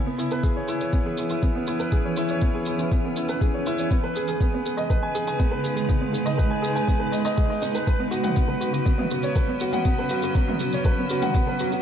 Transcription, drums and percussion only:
0.19 shaker medium
0.31 shaker soft
0.43 kick loud
0.43 shaker soft
0.68 shaker medium
0.81 shaker soft
0.93 kick medium
0.93 shaker soft
1.17 shaker medium
1.30 shaker soft
1.42 kick medium
1.42 shaker soft
1.67 shaker medium
1.79 shaker soft
1.92 kick loud
1.92 shaker soft
2.16 shaker medium
2.29 shaker soft
2.41 kick medium
2.41 shaker soft
2.66 shaker medium
2.79 shaker soft
2.92 kick medium
2.92 shaker soft
3.16 shaker medium
3.29 shaker soft
3.41 kick loud
3.41 shaker soft
3.66 shaker medium
3.78 shaker soft
3.91 kick loud
3.91 shaker soft
4.16 shaker medium
4.28 shaker soft
4.41 kick loud
4.41 shaker soft
4.66 shaker medium
4.78 shaker soft
4.90 kick loud
4.90 shaker soft
5.15 shaker medium
5.27 shaker soft
5.39 kick loud
5.39 shaker soft
5.64 shaker medium
5.77 shaker soft
5.89 kick loud
5.89 shaker soft
6.14 shaker medium
6.26 shaker soft
6.39 kick loud
6.39 shaker soft
6.64 shaker medium
6.76 shaker soft
6.88 kick loud
6.88 shaker soft
7.13 shaker medium
7.25 shaker soft
7.37 kick loud
7.37 shaker soft
7.62 shaker medium
7.75 shaker soft
7.87 kick loud
7.87 shaker soft
8.12 shaker medium
8.24 mid tom medium
8.24 shaker soft
8.36 kick loud
8.36 shaker soft
8.61 shaker medium
8.74 shaker soft
8.86 kick loud
8.86 shaker soft
8.98 mid tom medium
9.11 shaker medium
9.23 shaker soft
9.35 kick loud
9.35 shaker soft
9.60 shaker medium
9.73 mid tom medium
9.73 shaker soft
9.85 kick loud
9.85 shaker soft
10.09 shaker medium
10.22 shaker soft
10.35 kick medium
10.35 shaker soft
10.47 mid tom medium
10.60 shaker medium
10.72 shaker soft
10.85 kick loud
10.85 shaker soft
11.09 shaker medium
11.22 mid tom medium
11.22 shaker soft
11.35 kick loud
11.35 shaker soft
11.59 shaker medium
11.72 shaker soft

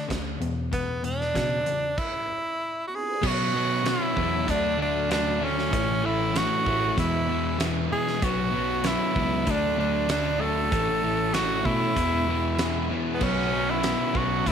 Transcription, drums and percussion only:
0.10 kick medium
0.10 snare loud
0.10 closed hi-hat medium
0.42 closed hi-hat soft
0.73 kick medium
0.73 closed hi-hat medium
1.04 closed hi-hat soft
1.21 snare soft
1.35 kick medium
1.35 snare loud
1.35 closed hi-hat medium
1.66 closed hi-hat medium
1.98 kick medium
1.98 crash medium
3.23 kick loud
3.23 crash loud
3.86 snare medium
3.86 closed hi-hat medium
4.17 kick medium
4.48 kick medium
4.48 closed hi-hat medium
5.11 snare loud
5.11 closed hi-hat medium
5.59 snare soft
5.73 kick loud
5.73 closed hi-hat medium
6.36 snare loud
6.36 closed hi-hat medium
6.66 kick medium
6.98 kick medium
6.98 closed hi-hat medium
7.60 snare loud
7.60 closed hi-hat medium
8.07 snare soft
8.22 kick loud
8.22 closed hi-hat medium
8.84 snare loud
8.84 closed hi-hat medium
9.16 kick medium
9.47 kick medium
9.47 closed hi-hat medium
10.09 snare loud
10.09 closed hi-hat medium
10.72 kick loud
10.72 closed hi-hat medium
11.34 snare loud
11.34 closed hi-hat medium
11.65 kick medium
11.97 kick medium
11.97 closed hi-hat medium
12.59 snare loud
12.59 closed hi-hat medium
13.21 kick loud
13.21 crash medium
13.83 snare loud
13.83 closed hi-hat medium
14.15 kick medium
14.46 kick medium
14.46 closed hi-hat medium

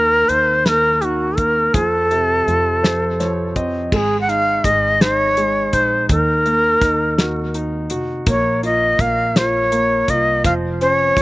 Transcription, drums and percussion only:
0.29 closed hi-hat soft
0.66 snare medium
0.66 closed hi-hat medium
1.02 closed hi-hat soft
1.37 kick medium
1.37 closed hi-hat soft
1.74 kick medium
1.74 closed hi-hat medium
2.11 closed hi-hat soft
2.48 closed hi-hat soft
2.84 snare medium
2.84 closed hi-hat medium
3.20 snare soft
3.20 closed hi-hat medium
3.56 kick medium
3.56 closed hi-hat soft
3.92 kick medium
3.92 crash medium
4.29 closed hi-hat soft
4.64 kick medium
4.64 closed hi-hat medium
5.01 snare medium
5.01 closed hi-hat medium
5.37 closed hi-hat medium
5.73 kick medium
5.73 closed hi-hat medium
6.09 kick loud
6.09 closed hi-hat medium
6.46 closed hi-hat soft
6.82 kick medium
6.82 snare soft
6.82 closed hi-hat medium
7.18 snare medium
7.18 closed hi-hat medium
7.54 closed hi-hat soft
7.90 closed hi-hat medium
8.26 kick loud
8.26 closed hi-hat medium
8.63 closed hi-hat soft
8.99 kick medium
8.99 closed hi-hat medium
9.36 snare medium
9.36 closed hi-hat medium
9.72 closed hi-hat soft
10.08 kick medium
10.08 closed hi-hat medium
10.44 kick loud
10.44 closed hi-hat medium
10.81 closed hi-hat soft
11.17 kick medium
11.17 snare soft
11.17 closed hi-hat medium

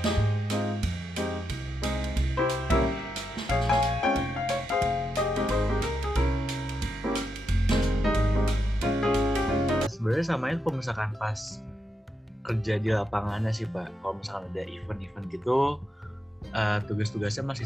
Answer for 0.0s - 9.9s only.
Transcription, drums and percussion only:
0.04 snare medium
0.04 ride medium
0.50 cross-stick medium
0.50 hi-hat pedal medium
0.50 ride medium
0.83 kick soft
0.83 ride medium
1.16 hi-hat pedal medium
1.16 ride medium
1.49 kick soft
1.49 ride soft
1.83 cross-stick medium
1.83 hi-hat pedal soft
1.83 ride medium
2.04 ride soft
2.17 kick soft
2.17 ride medium
2.49 hi-hat pedal medium
2.49 ride medium
2.70 kick medium
2.70 ride medium
3.16 cross-stick medium
3.16 hi-hat pedal medium
3.16 ride medium
3.37 snare soft
3.49 kick soft
3.49 ride medium
3.60 snare soft
3.71 snare soft
3.82 hi-hat pedal soft
3.82 ride medium
4.16 kick soft
4.16 ride medium
4.49 cross-stick medium
4.49 hi-hat pedal medium
4.49 ride medium
4.69 ride soft
4.82 kick soft
4.82 ride medium
5.15 hi-hat pedal medium
5.15 ride medium
5.36 ride soft
5.49 kick soft
5.49 ride medium
5.82 cross-stick medium
5.82 hi-hat pedal soft
5.82 ride medium
6.02 ride soft
6.15 kick soft
6.15 ride medium
6.49 hi-hat pedal medium
6.49 ride medium
6.69 ride soft
6.82 kick soft
6.82 ride medium
7.15 cross-stick medium
7.15 hi-hat pedal medium
7.15 ride medium
7.36 ride soft
7.48 kick soft
7.48 ride medium
7.69 snare medium
7.69 ride medium
7.82 hi-hat pedal soft
8.14 kick soft
8.14 ride medium
8.47 cross-stick medium
8.47 hi-hat pedal medium
8.47 ride medium
8.81 kick soft
8.81 ride medium
9.14 hi-hat pedal soft
9.14 ride medium
9.35 ride medium
9.48 kick soft
9.68 ride soft
9.81 cross-stick medium
9.81 hi-hat pedal medium
9.81 ride medium

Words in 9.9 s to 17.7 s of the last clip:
sebenarnya samanya kalau misalkan pas kerja di lapangannya sih pak. Kalau misalkan ada event-event gitu eh, tugas-tugasnya masih